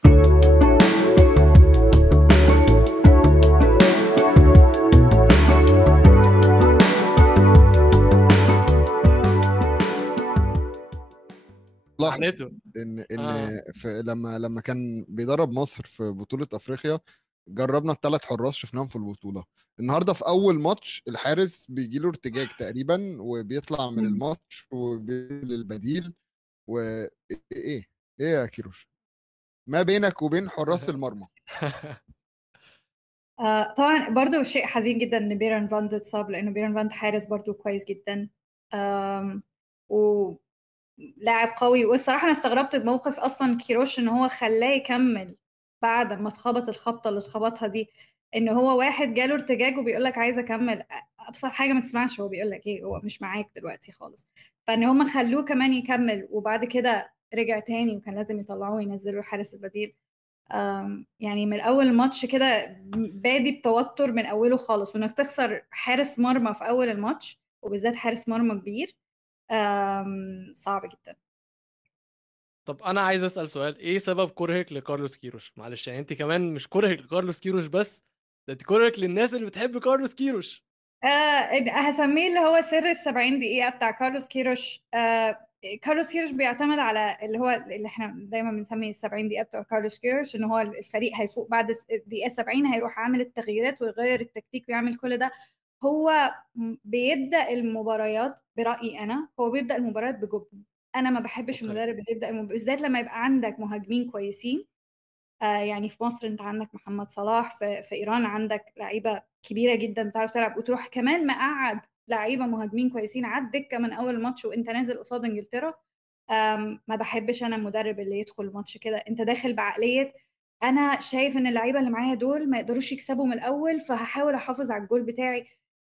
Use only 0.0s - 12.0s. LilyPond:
<<
  \new Staff \with { instrumentName = "Analog polysynth" } { \time 4/4 \key d \major \tempo 4 = 80 <e' fis' a' cis''>4. <e' fis' a' cis''>2~ <e' fis' a' cis''>8 | <e' fis' a' cis''>4. <e' fis' a' cis''>2~ <e' fis' a' cis''>8 | <d' fis' a' b'>4. <d' fis' a' b'>2~ <d' fis' a' b'>8 | <d' fis' a' b'>4. <d' fis' a' b'>2~ <d' fis' a' b'>8 | }
  \new Staff \with { instrumentName = "Clean electric guitar" } { \time 4/4 \key d \major << { r1 | r1 | r1 | r2. fis''8 d''8 | } \\ { <d' fis' cis''>16 r8 <d' fis' a'>16 r8 <d' fis' cis''>8 r4 r16 <d' fis' cis''>16 r8 | <d' fis' e''>16 r8 <d' fis' b'>16 r8 <d' fis' cis''>8 r4 r16 <d' fis' cis''>16 r8 | <b fis' a'>16 r8 <b fis' a'>16 r8 <b fis' a'>8 r4 r16 <b fis' a'>16 r8 | <b fis' b'>16 r8 <b fis' a'>16 r8 <b fis' a'>8 r4 r16 <b fis' b'>16 r8 | } >> }
  \new Staff \with { instrumentName = "FM bass" } { \clef bass \time 4/4 \key d \major d,8. a,,16 r8. d,8 a,,16 d,,16 d,8. a,,16 r16 | d,16 d,8 a,,16 r8. d,16 r8 b,16 a,,16 d,8 fis,16 d,16 | g,8. d,16 r8. g,8 d,16 g,,16 g,8. d,16 r16 | g,16 g,8 d,16 r8. g,16 r4 r16 g,8 d,16 | }
  \new DrumStaff \with { instrumentName = "Drums" } \drummode { \time 4/4 <hh bd>16 hh16 hh16 hh16 <hh sn>16 hh16 <hh bd>16 hh16 <hh bd>16 hh16 hh16 hh16 <hh sn>16 hh16 hh16 hh16 | <hh bd>16 hh16 hh16 hh16 <hh sn>16 hh16 hh16 <hh bd>16 <hh bd>16 hh16 <hh bd>16 hh16 <hh sn>16 hh16 hh16 hh16 | <hh bd>16 hh16 hh16 hh16 <hh sn>16 hh16 <hh bd>16 hh16 <hh bd>16 hh16 hh16 hh16 <hh sn>16 hh16 hh16 hh16 | <hh bd>16 <hh sn>16 hh16 hh16 <hh sn>16 hh16 hh16 <hh bd>16 <hh bd>16 hh16 <hh bd>16 hh16 <hh sn>16 hh16 hh16 hh16 | }
>>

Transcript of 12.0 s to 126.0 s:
لاحظ لعنته. ان إن آه. في لما لما كان بيدرب مصر في بطولة أفريقيا جربنا الثلاث حراس شفناهم في البطولة النهارده في أول ماتش الحارس بيجي له ارتجاج تقريبا وبيطلع من. الماتش وبينزل البديل وايه إيه؟ إيه يا كيروش؟ ما بينك وبين حراس المرمى. آه طبعا برضو شيء حزين جدا إن بيرانفاند اتصاب لأنه بيرانفاند حارس برضو كويس جدا. ولاعب قوي. والصراحة أنا استغربت بموقف أصلا كيروش إن هو خلاه يكمل بعد ما اتخبط الخبطة اللي اتخبطها دي. إن هو واحد جاله ارتجاج وبيقول لك عايز أكمل أبسط حاجة ما تسمعش هو بيقول لك إيه هو مش معاك دلوقتي خالص. فإن هم خلوه كمان يكمل وبعد كده رجع تاني وكان لازم يطلعوه وينزلوا الحارس البديل. يعني من أول الماتش كده بادي بتوتر من أوله خالص وإنك تخسر حارس مرمى في أول الماتش وبالذات حارس مرمى كبير صعب جدا. طب أنا عايز أسأل سؤال إيه سبب كرهك لكارلوس كيروش؟ معلش يعني أنت كمان مش كرهك لكارلوس كيروش بس ده كرهك للناس اللي بتحب كارلوس كيروش آه هسميه اللي هو سر ال 70 دقيقة بتاع كارلوس كيروش آه كارلوس كيروش بيعتمد على اللي هو اللي إحنا دايما بنسميه ال 70 دقيقة بتوع كارلوس كيروش إن هو الفريق هيفوق بعد الدقيقة 70 هيروح عامل التغييرات ويغير التكتيك ويعمل كل ده هو بيبدأ المباريات برأيي أنا هو بيبدأ المباريات بجبن أنا ما بحبش. المدرب اللي يبدأ. بالذات لما يبقى عندك مهاجمين كويسين يعني في مصر انت عندك محمد صلاح في, في إيران عندك لعيبة كبيرة جدا بتعرف تلعب وتروح كمان مقعد لعيبة مهاجمين كويسين على الدكه من أول ماتش وأنت نازل قصاد إنجلترا. ما بحبش أنا المدرب اللي يدخل الماتش كده. أنت داخل بعقلية أنا شايف إن اللعيبة اللي معايا دول ما يقدروش يكسبوا من الأول فهحاول أحافظ على الجول بتاعي.